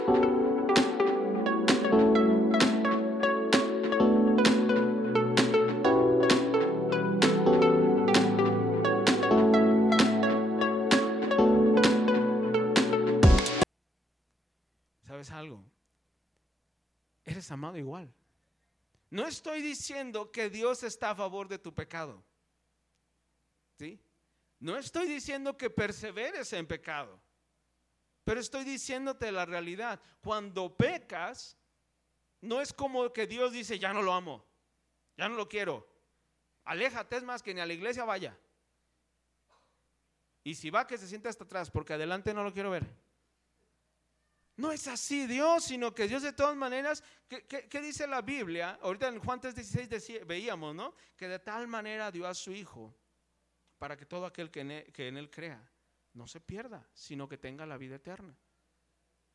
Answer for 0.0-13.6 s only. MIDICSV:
0, 0, Header, 1, 7, 480
1, 0, Start_track
1, 0, Tempo, 461538
1, 319, Time_signature, 4, 2, 24, 8
1, 14179, End_track
2, 0, Start_track
2, 0, Title_t, "Synth pluck"
2, 0, Program_c, 0, 84
2, 239, Note_on_c, 0, 69, 90
2, 491, Note_off_c, 0, 69, 0
2, 717, Note_on_c, 0, 67, 90
2, 896, Note_off_c, 0, 67, 0
2, 1037, Note_on_c, 0, 67, 91
2, 1302, Note_off_c, 0, 67, 0
2, 1519, Note_on_c, 0, 73, 92
2, 1728, Note_off_c, 0, 73, 0
2, 1919, Note_on_c, 0, 73, 88
2, 2097, Note_off_c, 0, 73, 0
2, 2239, Note_on_c, 0, 76, 97
2, 2448, Note_off_c, 0, 76, 0
2, 2640, Note_on_c, 0, 76, 90
2, 2817, Note_off_c, 0, 76, 0
2, 2960, Note_on_c, 0, 73, 87
2, 3169, Note_off_c, 0, 73, 0
2, 3361, Note_on_c, 0, 73, 91
2, 3538, Note_off_c, 0, 73, 0
2, 3680, Note_on_c, 0, 73, 90
2, 3889, Note_off_c, 0, 73, 0
2, 4078, Note_on_c, 0, 73, 86
2, 4331, Note_off_c, 0, 73, 0
2, 4559, Note_on_c, 0, 71, 88
2, 4737, Note_off_c, 0, 71, 0
2, 4880, Note_on_c, 0, 71, 88
2, 5144, Note_off_c, 0, 71, 0
2, 5359, Note_on_c, 0, 69, 92
2, 5568, Note_off_c, 0, 69, 0
2, 5759, Note_on_c, 0, 69, 91
2, 5937, Note_off_c, 0, 69, 0
2, 6079, Note_on_c, 0, 73, 94
2, 6288, Note_off_c, 0, 73, 0
2, 6479, Note_on_c, 0, 73, 88
2, 6657, Note_off_c, 0, 73, 0
2, 6800, Note_on_c, 0, 69, 89
2, 7008, Note_off_c, 0, 69, 0
2, 7199, Note_on_c, 0, 71, 93
2, 7377, Note_off_c, 0, 71, 0
2, 7523, Note_on_c, 0, 69, 93
2, 7730, Note_off_c, 0, 69, 0
2, 7922, Note_on_c, 0, 69, 91
2, 8173, Note_off_c, 0, 69, 0
2, 8402, Note_on_c, 0, 67, 92
2, 8579, Note_off_c, 0, 67, 0
2, 8721, Note_on_c, 0, 67, 89
2, 8984, Note_off_c, 0, 67, 0
2, 9199, Note_on_c, 0, 73, 91
2, 9408, Note_off_c, 0, 73, 0
2, 9597, Note_on_c, 0, 73, 89
2, 9776, Note_off_c, 0, 73, 0
2, 9918, Note_on_c, 0, 76, 93
2, 10127, Note_off_c, 0, 76, 0
2, 10316, Note_on_c, 0, 76, 93
2, 10496, Note_off_c, 0, 76, 0
2, 10638, Note_on_c, 0, 73, 91
2, 10848, Note_off_c, 0, 73, 0
2, 11037, Note_on_c, 0, 73, 93
2, 11216, Note_off_c, 0, 73, 0
2, 11361, Note_on_c, 0, 73, 90
2, 11569, Note_off_c, 0, 73, 0
2, 11762, Note_on_c, 0, 73, 91
2, 12012, Note_off_c, 0, 73, 0
2, 12242, Note_on_c, 0, 71, 93
2, 12419, Note_off_c, 0, 71, 0
2, 12563, Note_on_c, 0, 71, 88
2, 12825, Note_off_c, 0, 71, 0
2, 13045, Note_on_c, 0, 69, 91
2, 13251, Note_off_c, 0, 69, 0
2, 13445, Note_on_c, 0, 69, 93
2, 13620, Note_off_c, 0, 69, 0
2, 13762, Note_on_c, 0, 64, 78
2, 13762, Note_on_c, 0, 73, 102
2, 13969, Note_off_c, 0, 73, 0
2, 13970, Note_off_c, 0, 64, 0
2, 14179, End_track
3, 0, Start_track
3, 0, Title_t, "Ambient pad"
3, 0, Program_c, 1, 92
3, 0, Note_on_c, 1, 64, 80
3, 0, Note_on_c, 1, 73, 72
3, 0, Note_on_c, 1, 78, 75
3, 78, Note_on_c, 1, 55, 71
3, 79, Note_on_c, 1, 57, 80
3, 80, Note_on_c, 1, 71, 73
3, 1963, Note_off_c, 1, 78, 0
3, 1980, Note_off_c, 1, 55, 0
3, 1980, Note_off_c, 1, 57, 0
3, 1980, Note_off_c, 1, 71, 0
3, 1998, Note_on_c, 1, 69, 73
3, 1999, Note_on_c, 1, 66, 72
3, 4118, Note_off_c, 1, 64, 0
3, 4138, Note_off_c, 1, 66, 0
3, 4156, Note_on_c, 1, 62, 75
3, 4157, Note_on_c, 1, 47, 82
3, 4157, Note_on_c, 1, 66, 73
3, 6038, Note_off_c, 1, 69, 0
3, 6038, Note_off_c, 1, 73, 0
3, 6058, Note_off_c, 1, 62, 0
3, 6059, Note_off_c, 1, 47, 0
3, 6059, Note_off_c, 1, 66, 0
3, 6077, Note_on_c, 1, 71, 90
3, 6078, Note_on_c, 1, 55, 73
3, 6078, Note_on_c, 1, 78, 76
3, 6079, Note_on_c, 1, 61, 73
3, 7761, Note_on_c, 1, 45, 80
3, 7761, Note_on_c, 1, 64, 76
3, 9642, Note_off_c, 1, 71, 0
3, 9643, Note_off_c, 1, 55, 0
3, 9643, Note_off_c, 1, 61, 0
3, 9661, Note_off_c, 1, 45, 0
3, 9679, Note_on_c, 1, 69, 73
3, 9679, Note_on_c, 1, 73, 91
3, 11797, Note_off_c, 1, 78, 0
3, 11799, Note_off_c, 1, 64, 0
3, 11842, Note_on_c, 1, 47, 80
3, 11842, Note_on_c, 1, 62, 76
3, 11843, Note_on_c, 1, 66, 75
3, 13718, Note_off_c, 1, 69, 0
3, 13718, Note_off_c, 1, 73, 0
3, 13741, Note_off_c, 1, 47, 0
3, 13742, Note_off_c, 1, 62, 0
3, 13742, Note_off_c, 1, 66, 0
3, 14179, End_track
4, 0, Start_track
4, 0, Title_t, "FM electric piano"
4, 0, Program_c, 2, 5
4, 79, Note_on_c, 2, 59, 71
4, 79, Note_on_c, 2, 61, 65
4, 79, Note_on_c, 2, 66, 67
4, 79, Note_on_c, 2, 67, 65
4, 79, Note_on_c, 2, 69, 77
4, 1980, Note_off_c, 2, 59, 0
4, 1980, Note_off_c, 2, 61, 0
4, 1980, Note_off_c, 2, 66, 0
4, 1980, Note_off_c, 2, 67, 0
4, 1980, Note_off_c, 2, 69, 0
4, 1999, Note_on_c, 2, 57, 70
4, 1999, Note_on_c, 2, 61, 65
4, 1999, Note_on_c, 2, 69, 77
4, 2000, Note_on_c, 2, 64, 66
4, 2000, Note_on_c, 2, 66, 64
4, 4140, Note_off_c, 2, 57, 0
4, 4140, Note_off_c, 2, 61, 0
4, 4140, Note_off_c, 2, 64, 0
4, 4140, Note_off_c, 2, 66, 0
4, 4140, Note_off_c, 2, 69, 0
4, 4158, Note_on_c, 2, 57, 70
4, 4158, Note_on_c, 2, 59, 68
4, 4158, Note_on_c, 2, 62, 67
4, 4158, Note_on_c, 2, 66, 66
4, 4158, Note_on_c, 2, 69, 78
4, 6059, Note_off_c, 2, 57, 0
4, 6059, Note_off_c, 2, 59, 0
4, 6059, Note_off_c, 2, 62, 0
4, 6059, Note_off_c, 2, 69, 0
4, 6060, Note_off_c, 2, 66, 0
4, 6079, Note_on_c, 2, 64, 66
4, 6079, Note_on_c, 2, 66, 69
4, 6079, Note_on_c, 2, 67, 66
4, 6080, Note_on_c, 2, 61, 74
4, 6080, Note_on_c, 2, 71, 78
4, 7740, Note_off_c, 2, 61, 0
4, 7740, Note_off_c, 2, 64, 0
4, 7740, Note_off_c, 2, 66, 0
4, 7740, Note_off_c, 2, 67, 0
4, 7740, Note_off_c, 2, 71, 0
4, 7761, Note_on_c, 2, 59, 72
4, 7761, Note_on_c, 2, 61, 68
4, 7761, Note_on_c, 2, 66, 65
4, 7761, Note_on_c, 2, 67, 66
4, 7761, Note_on_c, 2, 69, 78
4, 9661, Note_off_c, 2, 59, 0
4, 9661, Note_off_c, 2, 61, 0
4, 9661, Note_off_c, 2, 66, 0
4, 9661, Note_off_c, 2, 67, 0
4, 9661, Note_off_c, 2, 69, 0
4, 9680, Note_on_c, 2, 57, 75
4, 9680, Note_on_c, 2, 61, 66
4, 9680, Note_on_c, 2, 64, 66
4, 9680, Note_on_c, 2, 66, 68
4, 9680, Note_on_c, 2, 69, 78
4, 11820, Note_off_c, 2, 57, 0
4, 11820, Note_off_c, 2, 61, 0
4, 11820, Note_off_c, 2, 64, 0
4, 11820, Note_off_c, 2, 66, 0
4, 11820, Note_off_c, 2, 69, 0
4, 11839, Note_on_c, 2, 57, 75
4, 11839, Note_on_c, 2, 59, 67
4, 11839, Note_on_c, 2, 62, 69
4, 11839, Note_on_c, 2, 66, 69
4, 11839, Note_on_c, 2, 69, 85
4, 13740, Note_off_c, 2, 57, 0
4, 13740, Note_off_c, 2, 59, 0
4, 13740, Note_off_c, 2, 62, 0
4, 13740, Note_off_c, 2, 66, 0
4, 13740, Note_off_c, 2, 69, 0
4, 13759, Note_on_c, 2, 55, 99
4, 13759, Note_on_c, 2, 59, 92
4, 13760, Note_on_c, 2, 61, 94
4, 13760, Note_on_c, 2, 64, 92
4, 13760, Note_on_c, 2, 66, 110
4, 13880, Note_off_c, 2, 55, 0
4, 13880, Note_off_c, 2, 59, 0
4, 13880, Note_off_c, 2, 61, 0
4, 13880, Note_off_c, 2, 64, 0
4, 13880, Note_off_c, 2, 66, 0
4, 14179, End_track
5, 0, Start_track
5, 0, Title_t, "FM bass"
5, 0, Program_c, 3, 39
5, 13759, Note_on_c, 3, 28, 103
5, 13875, Note_off_c, 3, 28, 0
5, 14179, End_track
6, 0, Start_track
6, 0, Title_t, "Downlifter"
6, 0, Program_c, 4, 103
6, 13760, Note_on_c, 4, 60, 77
6, 14179, Note_off_c, 4, 60, 0
6, 14179, End_track
7, 0, Start_track
7, 0, Title_t, "Drums"
7, 799, Note_on_c, 9, 38, 108
7, 903, Note_off_c, 9, 38, 0
7, 1759, Note_on_c, 9, 38, 107
7, 1863, Note_off_c, 9, 38, 0
7, 2718, Note_on_c, 9, 38, 112
7, 2822, Note_off_c, 9, 38, 0
7, 3678, Note_on_c, 9, 38, 111
7, 3782, Note_off_c, 9, 38, 0
7, 4637, Note_on_c, 9, 38, 113
7, 4741, Note_off_c, 9, 38, 0
7, 5598, Note_on_c, 9, 38, 108
7, 5702, Note_off_c, 9, 38, 0
7, 6559, Note_on_c, 9, 38, 108
7, 6663, Note_off_c, 9, 38, 0
7, 7519, Note_on_c, 9, 38, 108
7, 7623, Note_off_c, 9, 38, 0
7, 8480, Note_on_c, 9, 38, 105
7, 8584, Note_off_c, 9, 38, 0
7, 9440, Note_on_c, 9, 38, 104
7, 9544, Note_off_c, 9, 38, 0
7, 10399, Note_on_c, 9, 38, 109
7, 10503, Note_off_c, 9, 38, 0
7, 11359, Note_on_c, 9, 38, 104
7, 11463, Note_off_c, 9, 38, 0
7, 12319, Note_on_c, 9, 38, 105
7, 12423, Note_off_c, 9, 38, 0
7, 13280, Note_on_c, 9, 38, 107
7, 13384, Note_off_c, 9, 38, 0
7, 13759, Note_on_c, 9, 36, 121
7, 13760, Note_on_c, 9, 42, 66
7, 13863, Note_off_c, 9, 36, 0
7, 13864, Note_off_c, 9, 42, 0
7, 13920, Note_on_c, 9, 26, 71
7, 14000, Note_on_c, 9, 46, 116
7, 14024, Note_off_c, 9, 26, 0
7, 14104, Note_off_c, 9, 46, 0
7, 14179, End_track
0, 0, End_of_file